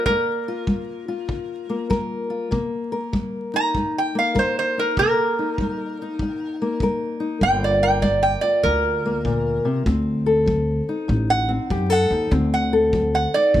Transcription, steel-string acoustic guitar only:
0, 0, Header, 1, 2, 480
1, 0, Start_track
1, 0, Key_signature, -2, "minor"
1, 0, Tempo, 612870
1, 60, Time_signature, 4, 2, 24, 8
1, 10652, End_track
2, 0, Start_track
2, 0, Title_t, "Steel-string acoustic guitar"
2, 0, Program_c, 0, 25
2, 0, Note_on_c, 0, 70, 72
2, 68, Note_on_c, 0, 43, 78
2, 74, Note_on_c, 0, 58, 65
2, 376, Note_on_c, 0, 65, 60
2, 511, Note_off_c, 0, 43, 0
2, 524, Note_on_c, 0, 55, 60
2, 838, Note_off_c, 0, 65, 0
2, 848, Note_on_c, 0, 65, 58
2, 979, Note_off_c, 0, 55, 0
2, 1005, Note_on_c, 0, 50, 67
2, 1324, Note_off_c, 0, 58, 0
2, 1328, Note_on_c, 0, 58, 55
2, 1459, Note_off_c, 0, 50, 0
2, 1485, Note_off_c, 0, 70, 0
2, 1485, Note_on_c, 0, 55, 64
2, 1488, Note_on_c, 0, 70, 75
2, 1792, Note_off_c, 0, 65, 0
2, 1801, Note_on_c, 0, 65, 57
2, 1940, Note_off_c, 0, 55, 0
2, 1952, Note_off_c, 0, 65, 0
2, 1964, Note_on_c, 0, 48, 76
2, 1966, Note_off_c, 0, 58, 0
2, 1969, Note_on_c, 0, 58, 62
2, 1988, Note_off_c, 0, 70, 0
2, 2287, Note_on_c, 0, 70, 67
2, 2419, Note_off_c, 0, 48, 0
2, 2449, Note_on_c, 0, 55, 62
2, 2770, Note_on_c, 0, 63, 61
2, 2901, Note_off_c, 0, 55, 0
2, 2948, Note_on_c, 0, 43, 66
2, 3247, Note_off_c, 0, 58, 0
2, 3250, Note_on_c, 0, 58, 58
2, 3390, Note_off_c, 0, 43, 0
2, 3403, Note_on_c, 0, 55, 69
2, 3404, Note_off_c, 0, 70, 0
2, 3407, Note_on_c, 0, 70, 77
2, 3732, Note_off_c, 0, 63, 0
2, 3741, Note_on_c, 0, 63, 53
2, 3857, Note_off_c, 0, 55, 0
2, 3881, Note_off_c, 0, 63, 0
2, 3911, Note_off_c, 0, 58, 0
2, 3913, Note_on_c, 0, 48, 78
2, 3914, Note_on_c, 0, 58, 61
2, 3937, Note_off_c, 0, 70, 0
2, 4221, Note_on_c, 0, 63, 55
2, 4353, Note_off_c, 0, 48, 0
2, 4392, Note_on_c, 0, 55, 62
2, 4697, Note_off_c, 0, 63, 0
2, 4714, Note_on_c, 0, 63, 63
2, 4832, Note_off_c, 0, 55, 0
2, 4869, Note_on_c, 0, 43, 66
2, 5173, Note_off_c, 0, 58, 0
2, 5182, Note_on_c, 0, 58, 55
2, 5310, Note_off_c, 0, 43, 0
2, 5342, Note_on_c, 0, 55, 68
2, 5349, Note_on_c, 0, 70, 71
2, 5630, Note_off_c, 0, 63, 0
2, 5639, Note_on_c, 0, 63, 61
2, 5787, Note_off_c, 0, 55, 0
2, 5790, Note_off_c, 0, 63, 0
2, 5801, Note_off_c, 0, 58, 0
2, 5802, Note_off_c, 0, 70, 0
2, 5805, Note_on_c, 0, 43, 80
2, 5810, Note_on_c, 0, 58, 67
2, 6134, Note_on_c, 0, 70, 72
2, 6258, Note_off_c, 0, 43, 0
2, 6280, Note_on_c, 0, 55, 61
2, 6605, Note_on_c, 0, 65, 61
2, 6735, Note_off_c, 0, 55, 0
2, 6771, Note_on_c, 0, 50, 73
2, 7083, Note_off_c, 0, 58, 0
2, 7093, Note_on_c, 0, 58, 63
2, 7221, Note_off_c, 0, 50, 0
2, 7243, Note_on_c, 0, 46, 69
2, 7558, Note_on_c, 0, 48, 66
2, 7566, Note_off_c, 0, 46, 0
2, 7712, Note_off_c, 0, 65, 0
2, 7717, Note_off_c, 0, 70, 0
2, 7721, Note_off_c, 0, 48, 0
2, 7723, Note_off_c, 0, 58, 0
2, 7724, Note_on_c, 0, 50, 83
2, 7726, Note_on_c, 0, 60, 63
2, 8038, Note_on_c, 0, 69, 70
2, 8177, Note_off_c, 0, 50, 0
2, 8193, Note_on_c, 0, 54, 65
2, 8527, Note_on_c, 0, 63, 63
2, 8652, Note_off_c, 0, 54, 0
2, 8678, Note_on_c, 0, 45, 69
2, 8992, Note_off_c, 0, 60, 0
2, 8995, Note_on_c, 0, 60, 57
2, 9134, Note_off_c, 0, 45, 0
2, 9165, Note_on_c, 0, 54, 72
2, 9167, Note_off_c, 0, 69, 0
2, 9170, Note_on_c, 0, 67, 72
2, 9319, Note_off_c, 0, 67, 0
2, 9319, Note_on_c, 0, 69, 57
2, 9488, Note_off_c, 0, 63, 0
2, 9491, Note_on_c, 0, 63, 57
2, 9618, Note_off_c, 0, 54, 0
2, 9647, Note_off_c, 0, 60, 0
2, 9648, Note_off_c, 0, 69, 0
2, 9650, Note_on_c, 0, 60, 64
2, 9651, Note_on_c, 0, 50, 80
2, 9674, Note_off_c, 0, 63, 0
2, 9970, Note_on_c, 0, 69, 72
2, 10101, Note_off_c, 0, 50, 0
2, 10136, Note_on_c, 0, 54, 57
2, 10462, Note_on_c, 0, 63, 61
2, 10584, Note_off_c, 0, 54, 0
2, 10622, Note_on_c, 0, 45, 64
2, 10652, Note_off_c, 0, 45, 0
2, 10652, Note_off_c, 0, 60, 0
2, 10652, Note_off_c, 0, 63, 0
2, 10652, Note_off_c, 0, 69, 0
2, 10652, End_track
0, 0, End_of_file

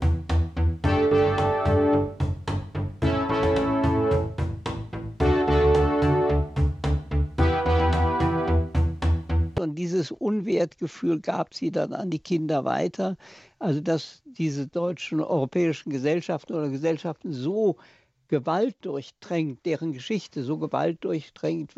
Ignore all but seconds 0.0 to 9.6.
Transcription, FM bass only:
0, 0, Header, 1, 2, 480
1, 0, Start_track
1, 0, Tempo, 545455
1, 738, Time_signature, 4, 2, 24, 8
1, 8432, End_track
2, 0, Start_track
2, 0, Title_t, "FM bass"
2, 0, Program_c, 0, 39
2, 17, Note_on_c, 0, 40, 99
2, 106, Note_off_c, 0, 40, 0
2, 258, Note_on_c, 0, 40, 90
2, 347, Note_off_c, 0, 40, 0
2, 497, Note_on_c, 0, 40, 97
2, 586, Note_off_c, 0, 40, 0
2, 738, Note_on_c, 0, 31, 107
2, 827, Note_off_c, 0, 31, 0
2, 977, Note_on_c, 0, 31, 98
2, 1066, Note_off_c, 0, 31, 0
2, 1097, Note_on_c, 0, 31, 97
2, 1186, Note_off_c, 0, 31, 0
2, 1218, Note_on_c, 0, 31, 102
2, 1307, Note_off_c, 0, 31, 0
2, 1456, Note_on_c, 0, 43, 99
2, 1546, Note_off_c, 0, 43, 0
2, 1698, Note_on_c, 0, 31, 98
2, 1787, Note_off_c, 0, 31, 0
2, 1938, Note_on_c, 0, 31, 90
2, 2026, Note_off_c, 0, 31, 0
2, 2178, Note_on_c, 0, 31, 106
2, 2267, Note_off_c, 0, 31, 0
2, 2418, Note_on_c, 0, 31, 103
2, 2507, Note_off_c, 0, 31, 0
2, 2657, Note_on_c, 0, 33, 100
2, 2746, Note_off_c, 0, 33, 0
2, 2896, Note_on_c, 0, 33, 108
2, 2985, Note_off_c, 0, 33, 0
2, 3017, Note_on_c, 0, 33, 102
2, 3106, Note_off_c, 0, 33, 0
2, 3138, Note_on_c, 0, 33, 103
2, 3227, Note_off_c, 0, 33, 0
2, 3377, Note_on_c, 0, 45, 100
2, 3466, Note_off_c, 0, 45, 0
2, 3620, Note_on_c, 0, 33, 105
2, 3708, Note_off_c, 0, 33, 0
2, 3858, Note_on_c, 0, 33, 99
2, 3946, Note_off_c, 0, 33, 0
2, 4099, Note_on_c, 0, 33, 99
2, 4187, Note_off_c, 0, 33, 0
2, 4338, Note_on_c, 0, 33, 94
2, 4426, Note_off_c, 0, 33, 0
2, 4577, Note_on_c, 0, 38, 100
2, 4666, Note_off_c, 0, 38, 0
2, 4818, Note_on_c, 0, 38, 102
2, 4907, Note_off_c, 0, 38, 0
2, 4937, Note_on_c, 0, 38, 99
2, 5026, Note_off_c, 0, 38, 0
2, 5057, Note_on_c, 0, 38, 104
2, 5146, Note_off_c, 0, 38, 0
2, 5297, Note_on_c, 0, 50, 98
2, 5386, Note_off_c, 0, 50, 0
2, 5538, Note_on_c, 0, 38, 104
2, 5627, Note_off_c, 0, 38, 0
2, 5779, Note_on_c, 0, 38, 93
2, 5867, Note_off_c, 0, 38, 0
2, 6018, Note_on_c, 0, 38, 103
2, 6106, Note_off_c, 0, 38, 0
2, 6258, Note_on_c, 0, 38, 97
2, 6347, Note_off_c, 0, 38, 0
2, 6497, Note_on_c, 0, 40, 96
2, 6586, Note_off_c, 0, 40, 0
2, 6737, Note_on_c, 0, 40, 105
2, 6826, Note_off_c, 0, 40, 0
2, 6857, Note_on_c, 0, 40, 107
2, 6946, Note_off_c, 0, 40, 0
2, 6978, Note_on_c, 0, 40, 108
2, 7067, Note_off_c, 0, 40, 0
2, 7217, Note_on_c, 0, 52, 98
2, 7306, Note_off_c, 0, 52, 0
2, 7457, Note_on_c, 0, 40, 103
2, 7546, Note_off_c, 0, 40, 0
2, 7697, Note_on_c, 0, 40, 101
2, 7786, Note_off_c, 0, 40, 0
2, 7938, Note_on_c, 0, 40, 94
2, 8027, Note_off_c, 0, 40, 0
2, 8178, Note_on_c, 0, 40, 98
2, 8267, Note_off_c, 0, 40, 0
2, 8432, End_track
0, 0, End_of_file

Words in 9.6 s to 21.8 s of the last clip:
und dieses Unwertgefühl gab sie dann an die Kinder weiter. Also dass diese deutschen europäischen Gesellschaften oder Gesellschaften so gewaltdurchdrängt, deren Geschichte so gewaltdurchdrängt